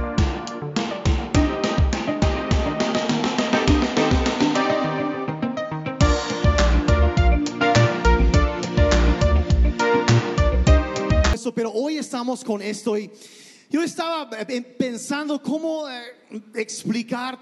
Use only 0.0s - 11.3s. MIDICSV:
0, 0, Header, 1, 11, 480
1, 0, Start_track
1, 0, Key_signature, -2, "major"
1, 0, Tempo, 582524
1, 1110, Time_signature, 4, 2, 24, 8
1, 9339, End_track
2, 0, Start_track
2, 0, Title_t, "Analog synth lead"
2, 0, Program_c, 0, 81
2, 4950, Note_on_c, 0, 74, 105
2, 5033, Note_off_c, 0, 74, 0
2, 5311, Note_on_c, 0, 74, 79
2, 5477, Note_off_c, 0, 74, 0
2, 5670, Note_on_c, 0, 74, 82
2, 5753, Note_off_c, 0, 74, 0
2, 5910, Note_on_c, 0, 77, 89
2, 5993, Note_off_c, 0, 77, 0
2, 6270, Note_on_c, 0, 77, 81
2, 6353, Note_off_c, 0, 77, 0
2, 6390, Note_on_c, 0, 74, 87
2, 6473, Note_off_c, 0, 74, 0
2, 6630, Note_on_c, 0, 70, 89
2, 6713, Note_off_c, 0, 70, 0
2, 6870, Note_on_c, 0, 74, 104
2, 6953, Note_off_c, 0, 74, 0
2, 7231, Note_on_c, 0, 74, 88
2, 7396, Note_off_c, 0, 74, 0
2, 7591, Note_on_c, 0, 74, 92
2, 7674, Note_off_c, 0, 74, 0
2, 8071, Note_on_c, 0, 70, 81
2, 8236, Note_off_c, 0, 70, 0
2, 8551, Note_on_c, 0, 74, 85
2, 8633, Note_off_c, 0, 74, 0
2, 8792, Note_on_c, 0, 75, 109
2, 8874, Note_off_c, 0, 75, 0
2, 9151, Note_on_c, 0, 75, 79
2, 9316, Note_off_c, 0, 75, 0
2, 9339, End_track
3, 0, Start_track
3, 0, Title_t, "Synth keys"
3, 0, Program_c, 1, 88
3, 0, Note_on_c, 1, 58, 87
3, 0, Note_on_c, 1, 62, 76
3, 0, Note_on_c, 1, 65, 81
3, 0, Note_on_c, 1, 74, 92
3, 472, Note_off_c, 1, 58, 0
3, 473, Note_off_c, 1, 62, 0
3, 473, Note_off_c, 1, 65, 0
3, 474, Note_off_c, 1, 74, 0
3, 1107, Note_on_c, 1, 60, 83
3, 1108, Note_on_c, 1, 63, 80
3, 1110, Note_on_c, 1, 67, 84
3, 1111, Note_on_c, 1, 75, 97
3, 1531, Note_off_c, 1, 60, 0
3, 1531, Note_off_c, 1, 63, 0
3, 1532, Note_off_c, 1, 67, 0
3, 1533, Note_off_c, 1, 75, 0
3, 1827, Note_on_c, 1, 60, 91
3, 1828, Note_on_c, 1, 63, 77
3, 1830, Note_on_c, 1, 67, 82
3, 1831, Note_on_c, 1, 75, 98
3, 2391, Note_off_c, 1, 60, 0
3, 2392, Note_off_c, 1, 63, 0
3, 2393, Note_off_c, 1, 67, 0
3, 2394, Note_off_c, 1, 75, 0
3, 2907, Note_on_c, 1, 60, 88
3, 2908, Note_on_c, 1, 63, 82
3, 2910, Note_on_c, 1, 67, 84
3, 2911, Note_on_c, 1, 69, 96
3, 2979, Note_off_c, 1, 60, 0
3, 2980, Note_off_c, 1, 63, 0
3, 2980, Note_off_c, 1, 67, 0
3, 2981, Note_off_c, 1, 69, 0
3, 3026, Note_on_c, 1, 60, 85
3, 3028, Note_on_c, 1, 63, 82
3, 3030, Note_on_c, 1, 67, 85
3, 3031, Note_on_c, 1, 75, 95
3, 3169, Note_off_c, 1, 60, 0
3, 3170, Note_off_c, 1, 63, 0
3, 3171, Note_off_c, 1, 67, 0
3, 3171, Note_off_c, 1, 75, 0
3, 3267, Note_on_c, 1, 60, 88
3, 3269, Note_on_c, 1, 63, 80
3, 3270, Note_on_c, 1, 67, 80
3, 3271, Note_on_c, 1, 69, 101
3, 3550, Note_off_c, 1, 60, 0
3, 3551, Note_off_c, 1, 63, 0
3, 3552, Note_off_c, 1, 67, 0
3, 3552, Note_off_c, 1, 69, 0
3, 3747, Note_on_c, 1, 60, 85
3, 3749, Note_on_c, 1, 63, 82
3, 3750, Note_on_c, 1, 67, 79
3, 3752, Note_on_c, 1, 74, 99
3, 4312, Note_off_c, 1, 60, 0
3, 4312, Note_off_c, 1, 63, 0
3, 4313, Note_off_c, 1, 67, 0
3, 4314, Note_off_c, 1, 74, 0
3, 4948, Note_on_c, 1, 62, 80
3, 4949, Note_on_c, 1, 65, 73
3, 4951, Note_on_c, 1, 70, 86
3, 5371, Note_off_c, 1, 62, 0
3, 5372, Note_off_c, 1, 65, 0
3, 5373, Note_off_c, 1, 70, 0
3, 5668, Note_on_c, 1, 62, 79
3, 5670, Note_on_c, 1, 65, 75
3, 5672, Note_on_c, 1, 70, 88
3, 6021, Note_off_c, 1, 62, 0
3, 6022, Note_off_c, 1, 65, 0
3, 6023, Note_off_c, 1, 70, 0
3, 6268, Note_on_c, 1, 62, 79
3, 6270, Note_on_c, 1, 65, 73
3, 6272, Note_on_c, 1, 70, 90
3, 6621, Note_off_c, 1, 62, 0
3, 6622, Note_off_c, 1, 65, 0
3, 6623, Note_off_c, 1, 70, 0
3, 6869, Note_on_c, 1, 62, 79
3, 6870, Note_on_c, 1, 65, 72
3, 6873, Note_on_c, 1, 69, 90
3, 7080, Note_off_c, 1, 62, 0
3, 7081, Note_off_c, 1, 65, 0
3, 7083, Note_off_c, 1, 69, 0
3, 7228, Note_on_c, 1, 62, 82
3, 7230, Note_on_c, 1, 65, 69
3, 7232, Note_on_c, 1, 70, 88
3, 7722, Note_off_c, 1, 62, 0
3, 7723, Note_off_c, 1, 65, 0
3, 7724, Note_off_c, 1, 70, 0
3, 8069, Note_on_c, 1, 62, 81
3, 8070, Note_on_c, 1, 65, 71
3, 8072, Note_on_c, 1, 70, 85
3, 8492, Note_off_c, 1, 62, 0
3, 8493, Note_off_c, 1, 65, 0
3, 8493, Note_off_c, 1, 70, 0
3, 8789, Note_on_c, 1, 63, 81
3, 8790, Note_on_c, 1, 67, 76
3, 8792, Note_on_c, 1, 72, 91
3, 9212, Note_off_c, 1, 63, 0
3, 9212, Note_off_c, 1, 67, 0
3, 9214, Note_off_c, 1, 72, 0
3, 9339, End_track
4, 0, Start_track
4, 0, Title_t, "Clean electric guitar"
4, 0, Program_c, 2, 27
4, 1110, Note_on_c, 2, 62, 102
4, 1191, Note_off_c, 2, 62, 0
4, 1350, Note_on_c, 2, 60, 83
4, 1431, Note_off_c, 2, 60, 0
4, 1710, Note_on_c, 2, 62, 83
4, 1791, Note_off_c, 2, 62, 0
4, 1949, Note_on_c, 2, 63, 80
4, 2030, Note_off_c, 2, 63, 0
4, 2189, Note_on_c, 2, 62, 79
4, 2270, Note_off_c, 2, 62, 0
4, 2429, Note_on_c, 2, 60, 76
4, 2510, Note_off_c, 2, 60, 0
4, 2549, Note_on_c, 2, 58, 81
4, 2630, Note_off_c, 2, 58, 0
4, 2909, Note_on_c, 2, 60, 85
4, 2990, Note_off_c, 2, 60, 0
4, 3030, Note_on_c, 2, 62, 100
4, 3110, Note_off_c, 2, 62, 0
4, 3269, Note_on_c, 2, 60, 83
4, 3350, Note_off_c, 2, 60, 0
4, 3629, Note_on_c, 2, 62, 81
4, 3710, Note_off_c, 2, 62, 0
4, 3869, Note_on_c, 2, 63, 88
4, 3950, Note_off_c, 2, 63, 0
4, 4110, Note_on_c, 2, 62, 76
4, 4191, Note_off_c, 2, 62, 0
4, 4349, Note_on_c, 2, 60, 79
4, 4430, Note_off_c, 2, 60, 0
4, 4470, Note_on_c, 2, 58, 85
4, 4550, Note_off_c, 2, 58, 0
4, 4830, Note_on_c, 2, 60, 85
4, 4911, Note_off_c, 2, 60, 0
4, 4950, Note_on_c, 2, 62, 101
4, 5031, Note_off_c, 2, 62, 0
4, 5190, Note_on_c, 2, 60, 85
4, 5271, Note_off_c, 2, 60, 0
4, 5549, Note_on_c, 2, 62, 83
4, 5630, Note_off_c, 2, 62, 0
4, 5790, Note_on_c, 2, 65, 83
4, 5871, Note_off_c, 2, 65, 0
4, 6031, Note_on_c, 2, 62, 77
4, 6111, Note_off_c, 2, 62, 0
4, 6271, Note_on_c, 2, 60, 80
4, 6351, Note_off_c, 2, 60, 0
4, 6391, Note_on_c, 2, 58, 84
4, 6471, Note_off_c, 2, 58, 0
4, 6750, Note_on_c, 2, 60, 84
4, 6831, Note_off_c, 2, 60, 0
4, 6871, Note_on_c, 2, 62, 104
4, 6951, Note_off_c, 2, 62, 0
4, 7111, Note_on_c, 2, 60, 86
4, 7191, Note_off_c, 2, 60, 0
4, 7470, Note_on_c, 2, 62, 82
4, 7551, Note_off_c, 2, 62, 0
4, 7710, Note_on_c, 2, 65, 81
4, 7791, Note_off_c, 2, 65, 0
4, 7950, Note_on_c, 2, 62, 75
4, 8031, Note_off_c, 2, 62, 0
4, 8190, Note_on_c, 2, 60, 80
4, 8271, Note_off_c, 2, 60, 0
4, 8310, Note_on_c, 2, 58, 85
4, 8391, Note_off_c, 2, 58, 0
4, 8669, Note_on_c, 2, 60, 89
4, 8750, Note_off_c, 2, 60, 0
4, 8790, Note_on_c, 2, 62, 102
4, 8871, Note_off_c, 2, 62, 0
4, 9030, Note_on_c, 2, 60, 82
4, 9111, Note_off_c, 2, 60, 0
4, 9339, End_track
5, 0, Start_track
5, 0, Title_t, "Synth pluck"
5, 0, Program_c, 3, 84
5, 30, Note_on_c, 3, 74, 85
5, 95, Note_off_c, 3, 74, 0
5, 150, Note_on_c, 3, 50, 93
5, 215, Note_off_c, 3, 50, 0
5, 509, Note_on_c, 3, 50, 77
5, 574, Note_off_c, 3, 50, 0
5, 630, Note_on_c, 3, 58, 92
5, 695, Note_off_c, 3, 58, 0
5, 750, Note_on_c, 3, 74, 92
5, 815, Note_off_c, 3, 74, 0
5, 870, Note_on_c, 3, 50, 78
5, 935, Note_off_c, 3, 50, 0
5, 990, Note_on_c, 3, 58, 80
5, 1055, Note_off_c, 3, 58, 0
5, 1110, Note_on_c, 3, 51, 96
5, 1175, Note_off_c, 3, 51, 0
5, 1230, Note_on_c, 3, 60, 83
5, 1295, Note_off_c, 3, 60, 0
5, 1350, Note_on_c, 3, 75, 99
5, 1414, Note_off_c, 3, 75, 0
5, 1470, Note_on_c, 3, 51, 75
5, 1535, Note_off_c, 3, 51, 0
5, 1590, Note_on_c, 3, 60, 90
5, 1655, Note_off_c, 3, 60, 0
5, 1711, Note_on_c, 3, 75, 87
5, 1775, Note_off_c, 3, 75, 0
5, 1831, Note_on_c, 3, 51, 83
5, 1895, Note_off_c, 3, 51, 0
5, 2190, Note_on_c, 3, 51, 79
5, 2255, Note_off_c, 3, 51, 0
5, 2430, Note_on_c, 3, 75, 91
5, 2495, Note_off_c, 3, 75, 0
5, 2551, Note_on_c, 3, 51, 90
5, 2615, Note_off_c, 3, 51, 0
5, 2670, Note_on_c, 3, 60, 79
5, 2735, Note_off_c, 3, 60, 0
5, 2790, Note_on_c, 3, 75, 94
5, 2855, Note_off_c, 3, 75, 0
5, 3150, Note_on_c, 3, 75, 96
5, 3215, Note_off_c, 3, 75, 0
5, 3270, Note_on_c, 3, 51, 86
5, 3335, Note_off_c, 3, 51, 0
5, 3391, Note_on_c, 3, 60, 83
5, 3455, Note_off_c, 3, 60, 0
5, 3510, Note_on_c, 3, 75, 97
5, 3575, Note_off_c, 3, 75, 0
5, 3631, Note_on_c, 3, 51, 75
5, 3695, Note_off_c, 3, 51, 0
5, 3870, Note_on_c, 3, 75, 90
5, 3935, Note_off_c, 3, 75, 0
5, 3990, Note_on_c, 3, 51, 96
5, 4055, Note_off_c, 3, 51, 0
5, 4350, Note_on_c, 3, 51, 79
5, 4415, Note_off_c, 3, 51, 0
5, 4470, Note_on_c, 3, 60, 90
5, 4535, Note_off_c, 3, 60, 0
5, 4590, Note_on_c, 3, 75, 92
5, 4655, Note_off_c, 3, 75, 0
5, 4709, Note_on_c, 3, 51, 86
5, 4774, Note_off_c, 3, 51, 0
5, 4829, Note_on_c, 3, 60, 85
5, 4894, Note_off_c, 3, 60, 0
5, 9339, End_track
6, 0, Start_track
6, 0, Title_t, "String machine"
6, 0, Program_c, 4, 50
6, 4950, Note_on_c, 4, 62, 88
6, 4951, Note_on_c, 4, 53, 82
6, 4951, Note_on_c, 4, 58, 75
6, 8757, Note_off_c, 4, 58, 0
6, 8757, Note_off_c, 4, 62, 0
6, 8758, Note_off_c, 4, 53, 0
6, 8791, Note_on_c, 4, 55, 83
6, 8791, Note_on_c, 4, 60, 76
6, 8791, Note_on_c, 4, 63, 89
6, 9339, Note_off_c, 4, 55, 0
6, 9339, Note_off_c, 4, 60, 0
6, 9339, Note_off_c, 4, 63, 0
6, 9339, End_track
7, 0, Start_track
7, 0, Title_t, "Sub bass"
7, 0, Program_c, 5, 38
7, 4950, Note_on_c, 5, 34, 107
7, 5029, Note_off_c, 5, 34, 0
7, 5309, Note_on_c, 5, 38, 92
7, 5389, Note_off_c, 5, 38, 0
7, 5430, Note_on_c, 5, 34, 94
7, 5589, Note_off_c, 5, 34, 0
7, 5671, Note_on_c, 5, 38, 104
7, 5830, Note_off_c, 5, 38, 0
7, 5909, Note_on_c, 5, 34, 97
7, 6069, Note_off_c, 5, 34, 0
7, 6390, Note_on_c, 5, 46, 113
7, 6470, Note_off_c, 5, 46, 0
7, 6630, Note_on_c, 5, 34, 95
7, 6710, Note_off_c, 5, 34, 0
7, 6751, Note_on_c, 5, 33, 90
7, 6830, Note_off_c, 5, 33, 0
7, 6870, Note_on_c, 5, 34, 113
7, 6949, Note_off_c, 5, 34, 0
7, 7229, Note_on_c, 5, 38, 84
7, 7309, Note_off_c, 5, 38, 0
7, 7350, Note_on_c, 5, 34, 107
7, 7510, Note_off_c, 5, 34, 0
7, 7591, Note_on_c, 5, 38, 101
7, 7750, Note_off_c, 5, 38, 0
7, 7829, Note_on_c, 5, 34, 102
7, 7989, Note_off_c, 5, 34, 0
7, 8311, Note_on_c, 5, 46, 114
7, 8390, Note_off_c, 5, 46, 0
7, 8551, Note_on_c, 5, 34, 91
7, 8630, Note_off_c, 5, 34, 0
7, 8671, Note_on_c, 5, 35, 86
7, 8750, Note_off_c, 5, 35, 0
7, 8790, Note_on_c, 5, 36, 121
7, 8870, Note_off_c, 5, 36, 0
7, 9149, Note_on_c, 5, 39, 96
7, 9229, Note_off_c, 5, 39, 0
7, 9272, Note_on_c, 5, 36, 97
7, 9339, Note_off_c, 5, 36, 0
7, 9339, End_track
8, 0, Start_track
8, 0, Title_t, "Downlifter"
8, 0, Program_c, 6, 103
8, 0, Note_on_c, 6, 60, 77
8, 1110, Note_off_c, 6, 60, 0
8, 9339, End_track
9, 0, Start_track
9, 0, Title_t, "Riser"
9, 0, Program_c, 7, 103
9, 0, Note_on_c, 7, 60, 78
9, 3990, Note_off_c, 7, 60, 0
9, 9339, End_track
10, 0, Start_track
10, 0, Title_t, "Muted clean electric guitar strokes"
10, 1470, Note_on_c, 9, 29, 47
10, 1552, Note_off_c, 9, 29, 0
10, 1830, Note_on_c, 9, 29, 49
10, 1912, Note_off_c, 9, 29, 0
10, 2309, Note_on_c, 9, 29, 46
10, 2392, Note_off_c, 9, 29, 0
10, 2669, Note_on_c, 9, 29, 50
10, 2752, Note_off_c, 9, 29, 0
10, 3389, Note_on_c, 9, 29, 46
10, 3472, Note_off_c, 9, 29, 0
10, 3749, Note_on_c, 9, 29, 52
10, 3831, Note_off_c, 9, 29, 0
10, 4229, Note_on_c, 9, 29, 46
10, 4312, Note_off_c, 9, 29, 0
10, 4590, Note_on_c, 9, 29, 49
10, 4672, Note_off_c, 9, 29, 0
10, 5310, Note_on_c, 9, 29, 46
10, 5392, Note_off_c, 9, 29, 0
10, 5670, Note_on_c, 9, 29, 52
10, 5753, Note_off_c, 9, 29, 0
10, 6151, Note_on_c, 9, 29, 47
10, 6233, Note_off_c, 9, 29, 0
10, 6510, Note_on_c, 9, 29, 52
10, 6593, Note_off_c, 9, 29, 0
10, 7230, Note_on_c, 9, 29, 48
10, 7313, Note_off_c, 9, 29, 0
10, 7591, Note_on_c, 9, 29, 50
10, 7673, Note_off_c, 9, 29, 0
10, 8071, Note_on_c, 9, 29, 46
10, 8153, Note_off_c, 9, 29, 0
10, 8430, Note_on_c, 9, 29, 48
10, 8513, Note_off_c, 9, 29, 0
10, 9150, Note_on_c, 9, 29, 49
10, 9233, Note_off_c, 9, 29, 0
10, 9339, End_track
11, 0, Start_track
11, 0, Title_t, "Drums"
11, 148, Note_on_c, 9, 36, 95
11, 150, Note_on_c, 9, 38, 79
11, 151, Note_on_c, 9, 42, 79
11, 231, Note_off_c, 9, 36, 0
11, 232, Note_off_c, 9, 38, 0
11, 233, Note_off_c, 9, 42, 0
11, 390, Note_on_c, 9, 42, 76
11, 473, Note_off_c, 9, 42, 0
11, 630, Note_on_c, 9, 38, 84
11, 630, Note_on_c, 9, 42, 93
11, 712, Note_off_c, 9, 38, 0
11, 713, Note_off_c, 9, 42, 0
11, 869, Note_on_c, 9, 38, 84
11, 870, Note_on_c, 9, 36, 87
11, 870, Note_on_c, 9, 42, 67
11, 952, Note_off_c, 9, 36, 0
11, 952, Note_off_c, 9, 38, 0
11, 952, Note_off_c, 9, 42, 0
11, 1109, Note_on_c, 9, 36, 112
11, 1109, Note_on_c, 9, 42, 115
11, 1110, Note_on_c, 9, 38, 89
11, 1192, Note_off_c, 9, 36, 0
11, 1192, Note_off_c, 9, 38, 0
11, 1192, Note_off_c, 9, 42, 0
11, 1349, Note_on_c, 9, 38, 96
11, 1350, Note_on_c, 9, 42, 70
11, 1431, Note_off_c, 9, 38, 0
11, 1432, Note_off_c, 9, 42, 0
11, 1468, Note_on_c, 9, 36, 105
11, 1550, Note_off_c, 9, 36, 0
11, 1589, Note_on_c, 9, 38, 92
11, 1589, Note_on_c, 9, 42, 84
11, 1671, Note_off_c, 9, 38, 0
11, 1671, Note_off_c, 9, 42, 0
11, 1829, Note_on_c, 9, 38, 93
11, 1831, Note_on_c, 9, 36, 90
11, 1831, Note_on_c, 9, 42, 84
11, 1911, Note_off_c, 9, 38, 0
11, 1913, Note_off_c, 9, 36, 0
11, 1914, Note_off_c, 9, 42, 0
11, 2068, Note_on_c, 9, 36, 95
11, 2069, Note_on_c, 9, 38, 99
11, 2070, Note_on_c, 9, 42, 77
11, 2150, Note_off_c, 9, 36, 0
11, 2152, Note_off_c, 9, 38, 0
11, 2152, Note_off_c, 9, 42, 0
11, 2309, Note_on_c, 9, 38, 105
11, 2310, Note_on_c, 9, 42, 77
11, 2392, Note_off_c, 9, 38, 0
11, 2392, Note_off_c, 9, 42, 0
11, 2429, Note_on_c, 9, 38, 106
11, 2511, Note_off_c, 9, 38, 0
11, 2549, Note_on_c, 9, 38, 97
11, 2549, Note_on_c, 9, 42, 96
11, 2631, Note_off_c, 9, 38, 0
11, 2632, Note_off_c, 9, 42, 0
11, 2669, Note_on_c, 9, 38, 110
11, 2752, Note_off_c, 9, 38, 0
11, 2789, Note_on_c, 9, 38, 105
11, 2790, Note_on_c, 9, 42, 65
11, 2871, Note_off_c, 9, 38, 0
11, 2872, Note_off_c, 9, 42, 0
11, 2908, Note_on_c, 9, 38, 105
11, 2991, Note_off_c, 9, 38, 0
11, 3029, Note_on_c, 9, 36, 120
11, 3029, Note_on_c, 9, 38, 112
11, 3029, Note_on_c, 9, 42, 125
11, 3111, Note_off_c, 9, 36, 0
11, 3111, Note_off_c, 9, 38, 0
11, 3111, Note_off_c, 9, 42, 0
11, 3149, Note_on_c, 9, 38, 109
11, 3231, Note_off_c, 9, 38, 0
11, 3269, Note_on_c, 9, 38, 113
11, 3270, Note_on_c, 9, 42, 73
11, 3352, Note_off_c, 9, 38, 0
11, 3352, Note_off_c, 9, 42, 0
11, 3388, Note_on_c, 9, 36, 101
11, 3389, Note_on_c, 9, 38, 111
11, 3470, Note_off_c, 9, 36, 0
11, 3472, Note_off_c, 9, 38, 0
11, 3510, Note_on_c, 9, 38, 114
11, 3510, Note_on_c, 9, 42, 93
11, 3592, Note_off_c, 9, 38, 0
11, 3592, Note_off_c, 9, 42, 0
11, 3630, Note_on_c, 9, 38, 127
11, 3712, Note_off_c, 9, 38, 0
11, 3752, Note_on_c, 9, 42, 90
11, 3835, Note_off_c, 9, 42, 0
11, 4949, Note_on_c, 9, 42, 122
11, 4950, Note_on_c, 9, 36, 120
11, 4950, Note_on_c, 9, 49, 104
11, 5032, Note_off_c, 9, 36, 0
11, 5032, Note_off_c, 9, 42, 0
11, 5032, Note_off_c, 9, 49, 0
11, 5190, Note_on_c, 9, 42, 72
11, 5273, Note_off_c, 9, 42, 0
11, 5309, Note_on_c, 9, 36, 107
11, 5391, Note_off_c, 9, 36, 0
11, 5429, Note_on_c, 9, 39, 120
11, 5430, Note_on_c, 9, 42, 91
11, 5431, Note_on_c, 9, 38, 93
11, 5511, Note_off_c, 9, 39, 0
11, 5512, Note_off_c, 9, 42, 0
11, 5513, Note_off_c, 9, 38, 0
11, 5671, Note_on_c, 9, 36, 96
11, 5673, Note_on_c, 9, 42, 89
11, 5754, Note_off_c, 9, 36, 0
11, 5755, Note_off_c, 9, 42, 0
11, 5909, Note_on_c, 9, 36, 98
11, 5911, Note_on_c, 9, 42, 80
11, 5991, Note_off_c, 9, 36, 0
11, 5993, Note_off_c, 9, 42, 0
11, 6151, Note_on_c, 9, 42, 82
11, 6233, Note_off_c, 9, 42, 0
11, 6390, Note_on_c, 9, 39, 125
11, 6391, Note_on_c, 9, 38, 95
11, 6391, Note_on_c, 9, 42, 97
11, 6472, Note_off_c, 9, 39, 0
11, 6473, Note_off_c, 9, 42, 0
11, 6474, Note_off_c, 9, 38, 0
11, 6631, Note_on_c, 9, 42, 68
11, 6714, Note_off_c, 9, 42, 0
11, 6870, Note_on_c, 9, 36, 125
11, 6870, Note_on_c, 9, 42, 124
11, 6952, Note_off_c, 9, 36, 0
11, 6952, Note_off_c, 9, 42, 0
11, 7111, Note_on_c, 9, 42, 75
11, 7194, Note_off_c, 9, 42, 0
11, 7229, Note_on_c, 9, 36, 108
11, 7312, Note_off_c, 9, 36, 0
11, 7350, Note_on_c, 9, 39, 115
11, 7351, Note_on_c, 9, 42, 91
11, 7352, Note_on_c, 9, 38, 89
11, 7433, Note_off_c, 9, 39, 0
11, 7433, Note_off_c, 9, 42, 0
11, 7434, Note_off_c, 9, 38, 0
11, 7592, Note_on_c, 9, 36, 94
11, 7593, Note_on_c, 9, 42, 87
11, 7674, Note_off_c, 9, 36, 0
11, 7676, Note_off_c, 9, 42, 0
11, 7829, Note_on_c, 9, 36, 95
11, 7831, Note_on_c, 9, 42, 84
11, 7911, Note_off_c, 9, 36, 0
11, 7914, Note_off_c, 9, 42, 0
11, 8071, Note_on_c, 9, 42, 79
11, 8153, Note_off_c, 9, 42, 0
11, 8310, Note_on_c, 9, 39, 120
11, 8311, Note_on_c, 9, 38, 98
11, 8311, Note_on_c, 9, 42, 95
11, 8392, Note_off_c, 9, 39, 0
11, 8393, Note_off_c, 9, 42, 0
11, 8394, Note_off_c, 9, 38, 0
11, 8551, Note_on_c, 9, 36, 89
11, 8551, Note_on_c, 9, 42, 67
11, 8633, Note_off_c, 9, 36, 0
11, 8633, Note_off_c, 9, 42, 0
11, 8790, Note_on_c, 9, 36, 126
11, 8790, Note_on_c, 9, 42, 121
11, 8873, Note_off_c, 9, 36, 0
11, 8873, Note_off_c, 9, 42, 0
11, 9032, Note_on_c, 9, 42, 74
11, 9114, Note_off_c, 9, 42, 0
11, 9149, Note_on_c, 9, 36, 106
11, 9232, Note_off_c, 9, 36, 0
11, 9270, Note_on_c, 9, 39, 115
11, 9270, Note_on_c, 9, 42, 90
11, 9271, Note_on_c, 9, 38, 93
11, 9339, Note_off_c, 9, 38, 0
11, 9339, Note_off_c, 9, 39, 0
11, 9339, Note_off_c, 9, 42, 0
11, 9339, End_track
0, 0, End_of_file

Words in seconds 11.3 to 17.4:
eso, pero hoy estamos con esto y yo estaba eh, pensando cómo eh, explicar